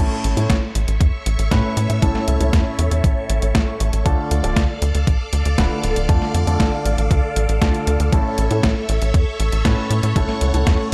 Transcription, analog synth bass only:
0.24 A1
0.37 A2
0.50 A1
0.75 A1
0.88 A1
1.01 E2
1.26 A1
1.39 A1
1.51 A2
1.77 A2
1.90 A2
2.02 C#2
2.28 C#2
2.40 C#2
2.53 E2
2.79 E2
2.91 E2
3.04 A1
3.29 A1
3.42 A1
3.55 A1
3.80 A1
3.93 A1
4.06 D2
4.31 D2
4.44 D1
4.56 D2
4.82 D2
4.95 D2
5.07 A1
5.33 D2
5.45 D2
5.58 D1
5.84 D1
5.96 D1
6.09 F2
6.34 F2
6.47 F2
6.60 A1
6.85 A1
6.98 A1
7.11 D2
7.36 A1
7.49 A1
7.62 D2
7.87 D2
8.00 D2
8.12 A1
8.38 A1
8.51 A2
8.63 A1
8.89 A1
9.02 A1
9.14 E2
9.40 A1
9.52 A1
9.65 A2
9.90 A2
10.03 A2
10.16 C#2
10.41 C#2
10.54 C#2
10.67 E2

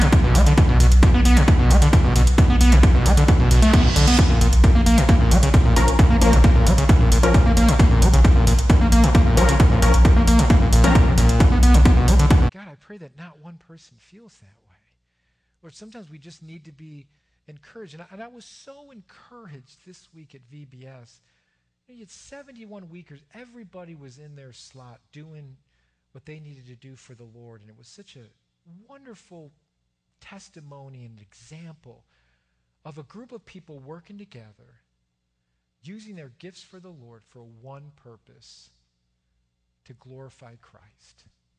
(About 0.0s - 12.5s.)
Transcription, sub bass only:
0.24 B1
0.35 B1
0.69 B1
0.80 B1
0.92 B1
1.14 B1
1.25 B1
1.59 B1
1.70 B1
2.04 B1
2.16 B1
2.50 B1
2.61 B1
2.72 B1
2.95 B1
3.06 B1
3.40 B1
3.51 B1
3.85 B1
3.96 B1
4.30 A#1
4.41 A#1
4.53 A#1
4.75 A#1
4.86 A#1
5.20 A#1
5.31 A#1
5.65 A#1
5.76 A#1
6.10 A#1
6.22 A#1
6.33 A#1
6.56 A#1
6.67 A#1
7.01 A#1
7.12 A#1
7.46 A#1
7.57 A#1
7.91 A#1
8.02 A#1
8.13 A#1
8.36 A#1
8.47 A#1
8.81 A#1
8.92 A#1
9.26 A#1
9.37 A#1
9.71 A#1
9.82 A#1
9.94 A#1
10.16 A#1
10.27 A#1
10.61 A#1
10.72 A#1
11.07 A#1
11.18 A#1
11.52 B1
11.63 B1
11.74 B1
11.97 B1
12.08 B1
12.42 B1

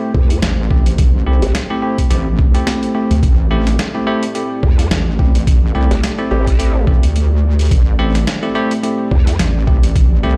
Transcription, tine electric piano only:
Already playing: A3 C4 E4 G4
0.71 A3 C4 E4 G4
1.26 A3 C4 E4 G4
1.70 A3 C4 E4 G4
1.82 A3 C4 E4 G4
2.10 A3 C4 E4 G4
2.54 A3 C4 E4 G4
2.95 A3 C4 E4 G4
3.51 A3 C4 E4 G4
3.94 A3 C4 E4 G4
4.07 A3 C4 E4 G4
4.35 A3 C4 E4 G4
5.19 A3 C4 E4 G4
5.75 A3 C4 E4 G4
6.18 A3 C4 E4 G4
6.31 A3 C4 E4 G4
6.59 A3 C4 E4 G4
6.87 A3 C4 E4 G4
7.99 A3 C4 E4 G4
8.43 A3 C4 E4 G4
8.55 A3 C4 E4 G4
8.83 A3 C4 E4 G4
9.67 A3 C4 E4 G4
10.23 A3 C4 E4 G4

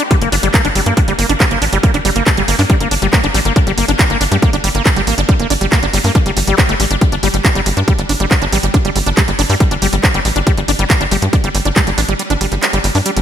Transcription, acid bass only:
0.11 G3
0.22 A#3
0.32 D4
0.43 G3
0.54 A#3
0.65 D4
0.75 G3
0.86 A#3
0.97 D4
1.08 G3
1.19 A#3
1.29 D4
1.40 G3
1.51 A#3
1.62 D4
1.73 G3
1.83 A#3
1.94 D4
2.05 G3
2.16 A#3
2.27 D4
2.37 G3
2.48 A#3
2.59 D4
2.70 G3
2.81 A#3
2.91 D4
3.02 G3
3.13 A#3
3.24 D4
3.35 G3
3.45 A#3
3.56 D4
3.67 G3
3.78 A#3
3.88 D4
3.99 G3
4.10 A#3
4.21 D4
4.32 G3
4.42 A#3
4.53 D4
4.64 G3
4.75 A#3
4.86 D4
4.96 G3
5.07 A#3
5.18 D4
5.29 G3
5.39 A#3
5.50 D4
5.61 G3
5.72 A#3
5.83 D4
5.93 G3
6.04 A#3
6.15 D4
6.26 G3
6.37 G3
6.47 G3
6.58 G3
6.69 A3
6.80 G3
6.91 D4
7.01 G3
7.12 D4
7.23 G3
7.34 G3
7.45 D4
7.55 G3
7.66 G3
7.77 D4
7.88 G3
7.99 G3
8.09 D4
8.20 G3
8.31 G3
8.42 D4
8.53 G3
8.63 G3
8.74 D4
8.85 G3
8.96 G3
9.06 D4
9.17 G3
9.28 G3
9.39 D4
9.50 G3
9.60 G3
9.71 D4
9.82 G3
9.93 G3
10.04 D4
10.14 G3
10.25 G3
10.36 D4
10.47 G3
10.58 G3
10.68 D4
10.79 G3
10.90 G3
11.01 D4
11.12 G3
11.22 G3
11.33 D4
11.44 G3
11.55 G3
11.65 D4
11.76 G3
11.87 G3
11.98 D4
12.09 G3
12.19 G3
12.30 D4
12.41 G3
12.52 G3
12.63 D4
12.73 G3
12.84 G3
12.95 D4
13.06 G3
13.17 G3

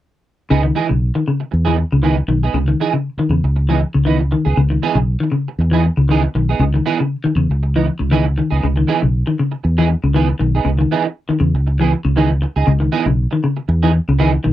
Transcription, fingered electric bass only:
0.51 C#2
0.91 B1
1.53 E2
1.92 C#2
2.28 B1
2.54 C#2
3.18 muted fingered electric bass stroke
3.30 E2
3.44 C#2
3.95 C#2
4.46 C#2
4.57 C#2
4.95 B1
5.59 E2
5.97 C#2
6.35 B1
6.59 C#2
7.25 muted fingered electric bass stroke
7.36 E2
7.49 C#2
8.00 C#2
8.52 C#2
8.64 C#2
9.03 B1
9.65 E2
10.03 C#2
10.40 B1
10.65 C#2
11.29 muted fingered electric bass stroke
11.40 E2
11.54 C#2
12.05 C#2
12.56 C#2
12.68 C#2
13.06 B1
13.69 E2
14.08 C#2
14.46 B1

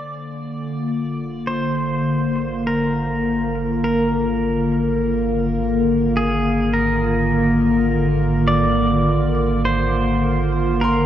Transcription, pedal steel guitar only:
Already playing: D5
1.47 C5
2.67 A#4
3.84 A#4
6.17 G#4
6.74 A#4
8.48 D5
9.65 C5
10.81 A#4

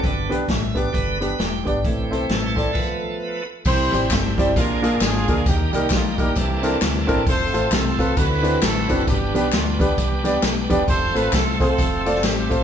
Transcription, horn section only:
3.67 E4 G4 C5
4.12 C4 E4 A4
4.56 D4 F4 A#4
5.01 D4 F4 G#4
5.47 A#3 D#4 G4
5.74 G4
5.93 F4
6.18 A#3 E4 G4
7.28 F4 A4 C5
7.72 C4 F4 A4
8.17 E4 F#4 B4
8.62 C4 F#4 A4
9.08 B3 D4 G4
9.36 G4
9.53 F4
9.80 B3 D4 G4
10.88 F4 A4 C5
11.16 B4
11.33 A4
11.60 C4 F4 A4
12.24 C4 G4

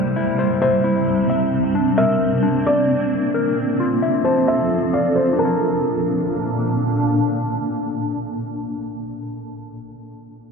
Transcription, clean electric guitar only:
Already playing: E4 C5
0.16 E4
0.39 C5
0.62 E5
0.84 E4
1.30 E5
1.75 D4
1.98 A#4
2.43 D4
3.34 A#4
3.80 F4
4.02 E5
4.25 A5
4.48 F4
4.94 F5
5.33 D4
5.39 A5
5.45 A#4

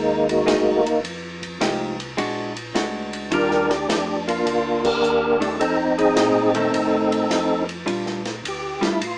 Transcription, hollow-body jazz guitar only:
0.46 F#3 A#3 D#4 G#4
1.61 F3 G#3 D#4 G4
2.17 G#3 D4 F#4
2.75 G#3 D4 F#4
3.31 D#3 G3 D4 F4
5.40 D#3 A3 D4
6.54 D#3 A3
7.86 G3 D4 F4
8.81 G3 D4 F4

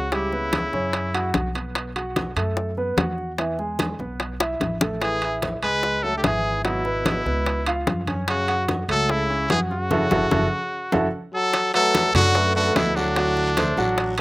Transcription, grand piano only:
0.12 G3 G4
0.32 B3 B4
0.73 C#4 C#5
1.14 F#4 F#5
1.55 B3 B4
1.96 F#4 F#5
2.36 A3 A4
2.78 B3 B4
2.97 F#4 F#5
3.39 E3 E4
3.59 G#3 G#4
4.00 B3 B4
4.40 E4 E5
4.81 A3 A4
5.22 E4 E5
5.63 G#3 G#4
6.04 A3 A4
6.24 E4 E5
6.65 F#3 F#4
6.85 B3 B4
7.26 B3 B4
7.67 F4 F5
8.08 C#4 C#5
8.48 F#4 F#5
8.89 A3 A4
9.30 C#4 C#5
9.50 F#4 F#5
9.91 E4 F#4 A4
10.11 E4 F#4 A4
10.32 E4 F#4 A4
10.93 E4 F#4 A4
11.74 A3 A4 B4
12.15 F#3 F#4 F#5
12.35 A3 A4 B4
12.56 A3 A4 B4
12.96 F#3 F#4 F#5
13.17 F#3 F#4 F#5
13.57 A3 A4 C5
13.78 F#3 F#4 F#5

